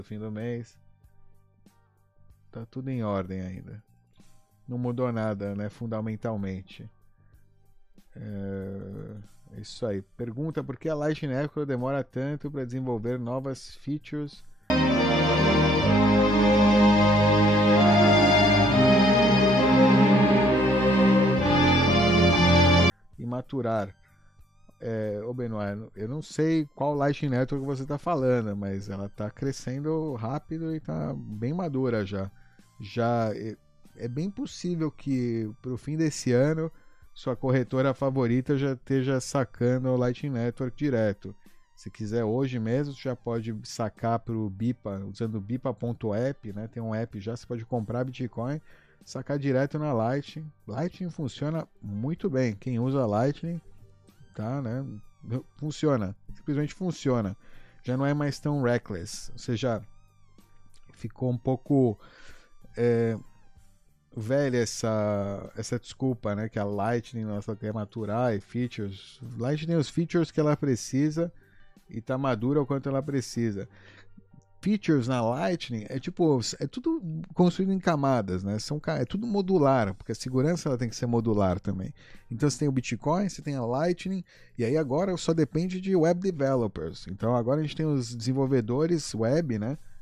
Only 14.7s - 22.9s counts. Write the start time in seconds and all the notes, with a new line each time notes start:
Already playing: D#2 D#3 G3 C4 D#4 C5 D#5
14.89 F3 D5
14.94 F4 A#4
15.39 G3
15.85 G#1 G#2 G#3 C4 D#4 G#4 C5
16.33 D4
16.79 G#3 D#4
17.28 D#4
17.78 F3 D4 F5
18.29 G3
18.71 C2 C3 G#3 C4 D#4 G#4 D#5
19.16 A#3
19.60 G#3 C4 D#4 C5
20.05 D4
20.51 G3 C4 D#4 C5
21.40 F1 F2 F3 D4 G#4 D5
21.87 G#3 F4
22.33 F1 F2 F3 D4 G#4
22.80 G#3 F4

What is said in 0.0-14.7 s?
fim do mês. Tá tudo em ordem ainda. Não mudou nada, né, fundamentalmente. É, é isso aí. Pergunta por que a Lightning Network demora tanto para desenvolver novas features